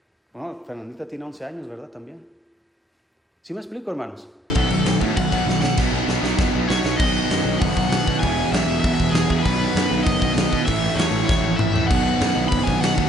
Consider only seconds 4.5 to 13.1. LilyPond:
<<
  \new Staff \with { instrumentName = "Overdriven electric guitar" } { \time 4/4 \key b \mixolydian \tempo 4 = 196 a'4. r8 fis''4. fis''8 | r2. cis''4 | dis''2 fis''4 fis''4 | gis''4 e''4 e''8 e''8 gis'4 |
b'2 dis''4 dis''4 | e''4 cis''4 cis''4 e''4 | fis''2 b''8 gis''8 fis''4 | }
  \new Staff \with { instrumentName = "Distorted electric guitar" } { \clef bass \time 4/4 \key b \mixolydian <b, fis b>8 <b, fis>8 <b, fis>8 <b, fis b>8 <b, fis>8 <b, fis b>8 <b, fis>8 <b, fis>8 | <b, fis b>8 <b, fis b>8 <b, fis b>8 <b, fis b>8 <b, fis b>8 <b, fis b>8 <b, fis b>8 <b, fis b>8 | <b, fis b>2.~ <b, fis b>8 <b, fis b>8 | <e, b, e>2.~ <e, b, e>8 <e, b, e>8 |
<b, fis b>2.~ <b, fis b>8 <b, fis b>8 | <a, e a>2.~ <a, e a>8 <a, e a>8 | <b, fis b>2.~ <b, fis b>8 <b, fis b>8 | }
  \new Staff \with { instrumentName = "Overdriven electric guitar" } { \clef bass \time 4/4 \key b \mixolydian <b, dis fis>8 <b, dis>8 <b, dis>8 <b, dis fis>8 <b, dis>8 <b, dis fis>8 <b, dis>8 <b, dis>8 | <b, fis b dis'>8 <b, fis b dis'>8 <b, fis b dis'>8 <b, fis b dis'>8 <b, fis b dis'>8 <b, fis b dis'>8 <b, fis b dis'>8 <b, fis b dis'>8 | <b, dis fis b dis'>1 | <e gis b e'>1 |
<b, dis fis b dis'>1 | <a, e a cis' e'>1 | <b, dis fis b dis'>1 | }
  \new Staff \with { instrumentName = "Picked electric bass" } { \clef bass \time 4/4 \key b \mixolydian b,,8 b,,8 b,,8 a,8 b,,8 b,,8 b,,4 | b,,8 b,,8 b,,8 b,,8 fis,,8 b,,8 b,,8 b,,8 | b,,4 fis,8 b,,8 fis,,8 b,,8 b,,8 b,8 | e,,4 b,,8 e,,8 b,,8 e,,8 e,,8 e,8 |
b,,4 fis,8 b,,8 fis,,8 b,,8 b,,8 b,8 | a,,4 e,8 a,,8 e,,8 a,,8 a,,8 a,8 | b,,4 fis,8 b,,8 fis,,8 b,,8 b,,8 dis,8 | }
  \new DrumStaff \with { instrumentName = "Drums" } \drummode { \time 4/4 <cymc bd>8 cymc8 <cymc sn>8 <cymc bd>8 <cymc bd>8 <cymc bd>8 sn8 sn8 | <cymc bd sn>4 sn8 sn8 <bd sn>4 sn8 sn8 | <cymc bd>4 <hho sn>4 <hho bd>8 bd8 <hho sn>8 bd8 | <hho bd>4 <hho sn>4 <hho bd>8 bd8 <hho sn>8 bd8 |
<hho bd>4 <hho sn>4 <hho bd>8 bd8 <hho sn>8 bd8 | <hho bd>4 <hho sn>4 <bd sn>8 tommh8 toml8 tomfh8 | <cymc bd>4 <hho sn>4 <hho bd>8 bd8 <hho sn>8 bd8 | }
>>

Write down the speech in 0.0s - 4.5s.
Bueno, Fernandita tiene 11 años, ¿verdad? También. ¿Sí me explico, hermanos?